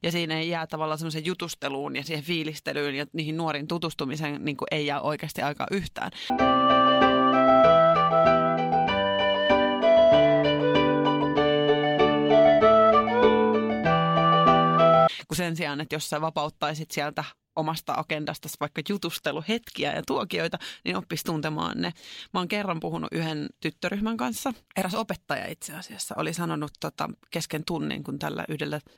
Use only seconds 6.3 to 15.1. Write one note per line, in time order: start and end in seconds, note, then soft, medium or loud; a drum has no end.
6.38 7.59 C3 medium
6.38 6.69 E4 medium
6.38 6.70 G4 medium
6.38 6.69 C5 medium
6.38 7.35 D5 loud
6.38 6.68 E5 medium
6.38 6.69 G5 medium
6.38 7.35 D6 medium
6.38 bombo low medium
6.69 6.85 E4 medium
6.69 6.86 C5 medium
6.69 6.85 E5 medium
6.69 6.85 G5 medium
6.69 bombo low medium
6.86 7.01 E4 soft
6.86 7.01 C5 soft
6.86 7.01 G5 soft
7.01 7.61 C4 soft
7.01 7.61 E4 soft
7.01 7.32 E4 medium
7.01 7.61 G4 medium
7.01 7.32 G4 medium
7.01 7.32 C5 medium
7.01 7.31 E5 medium
7.01 7.33 G5 medium
7.01 bombo low medium
7.32 7.48 E4 medium
7.32 7.47 C5 medium
7.32 7.48 E5 medium
7.32 7.96 E5 loud
7.32 7.47 G5 medium
7.32 7.97 E6 medium
7.48 7.63 E4 soft
7.48 7.64 C5 soft
7.48 7.63 G5 medium
7.48 bombo low medium
7.63 8.84 E3 medium
7.63 7.94 E4 medium
7.63 7.94 G4 medium
7.63 7.94 B4 medium
7.63 7.93 E5 medium
7.63 7.95 G5 medium
7.63 bombo low medium
7.94 8.10 E4 medium
7.94 8.10 B4 medium
7.94 8.09 D5 medium
7.94 8.10 E5 medium
7.94 8.10 G5 medium
7.94 8.11 D6 medium
7.94 bombo low medium
8.10 8.25 E4 soft
8.10 8.25 B4 soft
8.10 8.53 E5 medium
8.10 8.26 G5 soft
8.10 8.54 E6 medium
8.24 8.85 B3 medium
8.24 8.86 E4 soft
8.24 8.57 E4 medium
8.24 8.86 G4 medium
8.24 8.57 G4 medium
8.24 8.57 B4 medium
8.24 8.56 E5 medium
8.24 8.57 G5 medium
8.24 bombo low medium
8.57 8.73 E4 medium
8.57 8.72 B4 medium
8.57 8.72 E5 medium
8.57 8.71 G5 medium
8.71 8.88 E4 soft
8.71 8.87 B4 medium
8.71 8.86 G5 medium
8.71 bombo low medium
8.87 10.08 G2 medium
8.87 9.19 G4 medium
8.87 9.19 B4 medium
8.87 9.82 D5 medium
8.87 9.19 D5 medium
8.87 9.18 G5 medium
8.87 9.19 B5 medium
8.87 bombo low medium
9.19 9.34 B4 medium
9.19 9.34 D5 medium
9.19 9.34 G5 medium
9.19 9.33 B5 medium
9.19 bombo low soft
9.34 9.49 B4 soft
9.34 9.49 D5 soft
9.34 9.49 B5 medium
9.49 10.10 B3 medium
9.49 10.10 D4 soft
9.49 9.81 G4 medium
9.49 10.10 G4 medium
9.49 9.81 B4 medium
9.49 9.81 D5 medium
9.49 9.81 G5 medium
9.49 9.81 B5 medium
9.49 bombo low medium
9.81 9.97 B4 medium
9.81 9.96 D5 medium
9.81 10.43 E5 loud
9.81 9.97 G5 medium
9.81 9.95 B5 medium
9.96 10.12 B4 soft
9.96 10.12 D5 soft
9.96 10.12 B5 soft
9.96 bombo low medium
10.12 11.32 D3 medium
10.12 10.43 G4 medium
10.12 10.43 B4 medium
10.12 10.43 D5 medium
10.12 10.42 G5 medium
10.12 10.43 B5 medium
10.12 bombo low medium
10.44 10.59 B4 medium
10.44 10.58 D5 medium
10.44 10.59 D5 medium
10.44 10.59 G5 medium
10.44 10.58 B5 medium
10.44 bombo low medium
10.60 11.03 B4 medium
10.60 10.74 B4 soft
10.60 10.74 D5 soft
10.60 10.74 B5 medium
10.74 11.34 B3 medium
10.74 11.35 D4 soft
10.74 11.05 G4 medium
10.74 11.34 G4 medium
10.74 11.04 B4 medium
10.74 11.04 D5 medium
10.74 11.04 G5 medium
10.74 11.05 B5 medium
10.74 bombo low medium
11.05 11.21 B4 medium
11.05 11.21 D5 medium
11.05 11.21 G5 medium
11.05 11.20 B5 medium
11.21 11.37 B4 soft
11.21 11.36 D5 soft
11.21 11.36 B5 medium
11.21 bombo low soft
11.36 12.57 D3 medium
11.36 11.66 A4 medium
11.36 11.67 D5 medium
11.36 12.32 D5 medium
11.36 11.68 F#5 medium
11.36 bombo low medium
11.68 11.83 A4 medium
11.68 11.83 D5 medium
11.68 11.82 F#5 medium
11.83 11.98 D5 soft
11.83 11.98 F#5 medium
11.97 12.58 A3 medium
11.97 12.59 D4 soft
11.97 12.59 F#4 medium
11.97 12.28 A4 medium
11.97 12.29 D5 loud
11.97 12.29 F#5 medium
11.97 bombo low medium
12.29 12.45 A4 medium
12.29 12.45 D5 medium
12.29 12.61 E5 medium
12.29 12.44 F#5 medium
12.45 12.60 D5 soft
12.45 12.61 F#5 medium
12.45 bombo low medium
12.61 13.81 A2 medium
12.61 12.90 A4 medium
12.61 12.91 D5 medium
12.61 12.90 E5 medium
12.61 12.92 F#5 medium
12.61 12.90 E6 medium
12.61 bombo low medium
12.91 13.07 A4 medium
12.91 13.07 D5 medium
12.91 12.99 D5 medium
12.91 13.06 F#5 medium
12.91 13.00 D6 medium
12.91 bombo low medium
13.07 13.51 B4 medium
13.07 13.21 D5 soft
13.07 13.22 F#5 medium
13.07 13.52 B5 medium
13.21 13.82 A3 medium
13.21 13.83 D4 soft
13.21 13.83 F#4 medium
13.21 13.52 A4 medium
13.21 13.53 D5 medium
13.21 13.53 F#5 medium
13.21 bombo low medium
13.53 13.69 A4 medium
13.53 13.70 D5 medium
13.53 13.68 F#5 medium
13.69 13.85 D5 soft
13.69 13.85 F#5 soft
13.69 bombo low medium
13.84 15.05 E3 medium
13.84 14.15 E4 medium
13.84 14.16 G4 medium
13.84 14.15 B4 medium
13.84 14.79 D5 medium
13.84 14.15 E5 medium
13.84 14.16 G5 medium
13.84 14.80 D6 medium
13.84 bombo low medium
14.16 14.32 E4 medium
14.16 14.32 B4 medium
14.16 14.32 E5 medium
14.16 14.31 G5 medium
14.16 bombo low medium
14.32 14.46 E4 soft
14.32 14.46 B4 soft
14.32 14.47 G5 medium
14.46 15.07 B3 soft
14.46 15.07 E4 soft
14.46 14.78 E4 medium
14.46 15.07 G4 medium
14.46 14.78 G4 medium
14.46 14.78 B4 medium
14.46 14.77 E5 medium
14.46 14.78 G5 medium
14.46 bombo low medium
14.77 14.93 E4 medium
14.77 14.93 B4 medium
14.77 15.08 E5 loud
14.77 14.94 E5 medium
14.77 14.92 G5 medium
14.77 15.08 E6 loud
14.93 15.08 E4 soft
14.93 15.08 B4 soft
14.93 15.08 G5 medium
14.93 bombo low medium